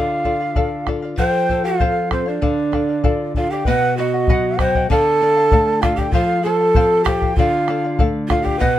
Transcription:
Already playing: D3 F4 A4 D5 F5
0.24 F4 A4 D5 F5, bombo low
0.40 D5 F5
0.56 A4 D5 F5, bombo low
0.87 F4 A4 D5 F5, bombo rim, bombo low
1.02 D5 F5
1.18 F3 A4 C5 F5 G5, bombo low
1.49 A4 C5 F5, bombo low
1.64 F4 C5 F5
1.80 C4 A4 C5 F5, bombo low
2.11 C4 A4 C5 F5, bombo rim, bombo low
2.26 D4 C5 D5 F5
2.42 D3 A4 D5 F5, bombo low
2.72 D4 A4 D5 F5, bombo rim, bombo low
2.89 D5 F5
3.04 F4 A4 D5 F5, bombo low
3.34 D4 F4 A4 D5 F5, bombo low
3.50 G4 D5 F5 G5
3.65 B2 B4 D#5 F#5, bombo low
3.97 F#4 B4 D#5 F#5
4.14 D#5 F#5
4.28 F#3 B4 D#5 F#5, bombo low
4.59 F#3 B4 C5 D#5 F#5 G5, bombo rim, bombo low
4.75 D#5 F#5, bombo low
4.90 D3 A4 D5 F5 A5, bombo low
5.22 A4 D5 F5
5.36 D5 F5
5.52 A3 A4 D5 F5, bombo low
5.82 F4 A4 D5 F5, bombo rim, bombo low
5.96 G4 F5 G5, bombo low
6.01 D5
6.11 F3 F4 A4 C5 F5, bombo low
6.42 A4 C5 F5 A5
6.61 C5 F5
6.75 C4 A4 C5 F5, bombo low
7.04 G4 A4 C5 F5 G5, bombo rim, bombo low
7.22 C5 F5, bombo low
7.35 D3 F4 A4 D5 F5, bombo low
7.68 F4 A4 D5 F5, bombo rim
7.84 D5 F5
7.99 A3 A4 D5 F5, bombo low
8.28 F4 A4 D5 F5, bombo rim, bombo low
8.42 G4 D5 F5 G5, bombo low
8.59 B2 B4 D#5 F#5, bombo low

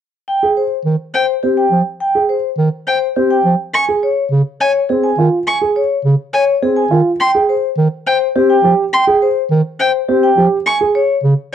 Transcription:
0.28 G5
0.42 G#4
0.57 C5
0.85 D#3
1.14 C5 G5
1.43 C4 G4
1.57 G5
1.72 F3
2.01 G5
2.15 G#4
2.29 C5
2.58 D#3
2.87 C5 G5
3.16 C4 G4
3.31 G5
3.45 F3
3.74 G#5 C#6
3.89 G#4
4.03 C#5
4.31 C#3
4.61 C#5 G#5
4.89 C4 G#4
5.03 G#5
5.18 D#3 F4
5.47 G#5 C#6
5.61 G#4
5.76 C#5
6.05 C#3
6.33 C#5 G#5
6.62 C4 G#4
6.76 G#5
6.91 D#3 F4
7.20 G5 C6
7.34 G#4
7.49 C5
7.77 D#3
8.06 C5 G5
8.35 C4 G4
8.50 G5
8.64 F3 G4
8.93 G5 C6
9.07 G#4
9.22 C5
9.51 D#3
9.80 C5 G5
10.08 C4 G4
10.23 G5
10.37 F3 G4
10.66 G#5 C#6
10.81 G#4
10.95 C#5
11.23 C#3

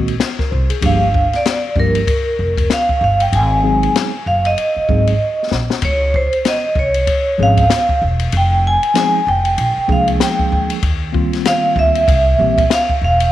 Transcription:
Already playing: A#1 D#3 G#3 A#3 C4 F#4
0.08 ride
0.20 snare, hi-hat pedal, ride
0.39 A#4, kick, snare
0.51 C2 C5
0.70 G#4, ride
0.81 G1 F3 G3 A#3 D4 G4, kick, ride
0.86 F5
1.14 kick
1.33 D5, snare, ride
1.45 snare, hi-hat pedal, ride
1.76 G1 F3 G3 A#3 D4 G4 A#4, kick
1.95 ride
2.07 kick, ride
2.39 F1
2.57 kick, ride
2.70 F5, snare, hi-hat pedal, ride
2.89 kick
3.01 G1 F5
3.20 G5, ride
3.32 G#1 G#5, ride
3.62 F#3 G#3 C4 D#4 G#4
3.83 ride
3.95 snare, hi-hat pedal, ride
4.26 F#1 F5
4.45 D#5, ride
4.58 ride
4.76 muted upright bass stroke
4.88 G#1 F#3 G#3 C4 D#4 G#4, kick
5.07 ride
5.51 A#1, snare
5.70 snare
5.82 C#2 C#5, kick, ride
6.14 C5, kick
6.33 ride
6.45 D#5, snare, hi-hat pedal, ride
6.75 C2 C#5, kick
6.94 ride
7.07 kick, ride
7.38 G#1 F3 G#3 C4 C#4 G#4
7.43 F5
7.57 kick, ride
7.70 snare, hi-hat pedal, ride
7.89 kick
8.02 E1
8.19 ride
8.32 F1, ride
8.37 G5
8.67 G#5
8.83 ride
8.94 F3 G#3 C4 D#4 G#4, snare, hi-hat pedal, ride
8.98 G#5
9.27 F1 G5
9.45 ride
9.58 A#1, ride
9.77 muted upright bass stroke
9.88 C2 F3 G#3 A#3 D4 G#4, kick
9.92 F5
10.08 ride
10.20 G5, snare, hi-hat pedal, ride
10.39 kick
10.52 D2
10.70 ride
10.82 D#2, kick, ride
11.12 D#3 G3 A#3 C4 F4, kick
11.33 snare, ride
11.45 F5, snare, hi-hat pedal, ride
11.76 D2 E5, kick
11.95 ride
12.08 C2, kick, ride
12.38 A#1 E3 G3 A#3 C4 G4
12.58 kick, ride
12.70 F5, snare, hi-hat pedal, ride
12.89 kick
13.01 E1 F5
13.20 ride

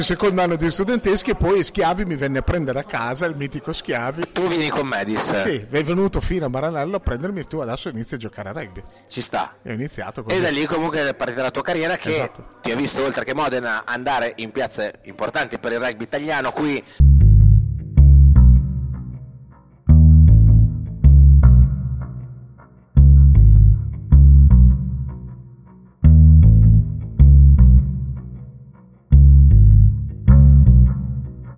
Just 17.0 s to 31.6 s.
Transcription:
Already playing: C#2
17.21 G#1
17.97 C#2
18.36 B1
19.89 D#2
20.28 A1
21.04 C#2
21.43 B1
22.97 C#2
23.35 G#1
24.12 C#2
24.50 B1
26.04 D#2
26.43 A1
27.19 C#2
27.58 B1
29.12 C#2
29.51 G#1
30.28 C#2
30.66 B1

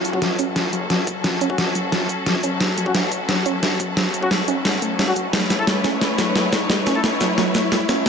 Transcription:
Already playing: F#1 F#3 C#4 F#4 A4, riser
0.05 closed hi-hat, shaker
0.13 F#3 C#4 F#4, kick
0.22 A1 F#3, snare, closed hi-hat
0.39 C#4, kick, closed hi-hat, shaker
0.56 snare, closed hi-hat
0.73 F#1 F#3, closed hi-hat, shaker
0.90 F#3, snare, closed hi-hat
1.07 kick, closed hi-hat, shaker
1.24 F#1 F#3, kick, snare, closed hi-hat
1.41 C#4, closed hi-hat, shaker
1.50 F#3 C#4 F#4, kick
1.58 snare, closed hi-hat
1.75 F#3, closed hi-hat, shaker
1.92 F#3, snare, closed hi-hat
2.09 closed hi-hat, shaker
2.26 F#3, snare, closed hi-hat
2.35 kick
2.43 F#1 C#4, closed hi-hat, shaker
2.60 F#1, kick, snare, closed hi-hat
2.78 F#3, closed hi-hat, shaker
2.86 F#3 C#4 F#4, kick
2.95 A1 F#3, snare, closed hi-hat
3.12 kick, closed hi-hat, shaker
3.29 F#3, snare, closed hi-hat
3.46 F#1 C#4, closed hi-hat, shaker
3.63 snare, closed hi-hat
3.80 F#3, kick, closed hi-hat, shaker
3.97 F#1 F#3, kick, snare, closed hi-hat
4.14 closed hi-hat, shaker
4.23 F#3 C#4 F#4, kick
4.31 F#3, snare, closed hi-hat
4.48 F#1 C#4, closed hi-hat, shaker
4.65 snare, closed hi-hat
4.82 A3, closed hi-hat, shaker
4.99 C#4, snare, closed hi-hat
5.08 F#3 C#4 F#4, kick
5.16 F#3, closed hi-hat, shaker
5.33 A1 F#3 A3 E4 B4 C#5, kick, snare, closed hi-hat
5.50 snare, closed hi-hat, shaker
5.59 A3 E4 A4, kick
5.67 C#2 G3, snare, closed hi-hat
5.84 C#4, kick, snare, closed hi-hat, shaker
6.01 snare, closed hi-hat
6.18 A1 F#3, snare, closed hi-hat, shaker
6.36 F#3, snare, closed hi-hat
6.53 kick, snare, closed hi-hat, shaker
6.70 A1 G3, kick, snare, closed hi-hat
6.87 C#4, snare, closed hi-hat, shaker
6.95 A3 E4 A4, kick
7.04 snare, closed hi-hat
7.21 F#3, snare, closed hi-hat, shaker
7.38 F#3, snare, closed hi-hat
7.55 snare, closed hi-hat, shaker
7.72 G3, snare, closed hi-hat
7.80 kick
7.89 A1 C#4, snare, closed hi-hat, shaker

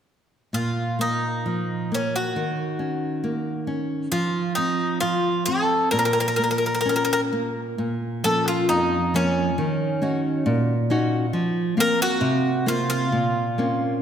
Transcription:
0.53 A#2 F4
0.99 A#3 D#4
1.46 F3
1.92 A#3 C#4
2.16 F#4
2.36 D#3
2.79 C#4
3.24 A#3
3.67 C#4
4.12 F3 F4
4.55 C4 D#4
5.00 F3 F4
5.46 C4 A4
5.91 A#2 A#4
5.99 A#4
6.05 A#4
6.13 A#4
6.20 A#4
6.28 A#4
6.36 A#3 A#4
6.44 A#4
6.51 A#4
6.58 A#4
6.66 A#4
6.75 A#4
6.81 A#4
6.85 C#4 A#4
6.96 A#4
7.05 A#4
7.13 A#4
7.33 A#3
7.78 A#2
8.24 F3 A#3 C#4 A4
8.48 F4
8.69 F2 D#4
9.14 F3 A#3 C#4
9.58 D#3
10.02 C#4 D#4 F#4
10.46 A#2
10.90 C#4 D#4 F#4
11.33 F3
11.77 A#3 C4 A#4 F5
12.02 F#4
12.21 C3
12.66 A#3 C4 F4
12.90 F4
13.12 A#2
13.58 A#3 C4 C#4

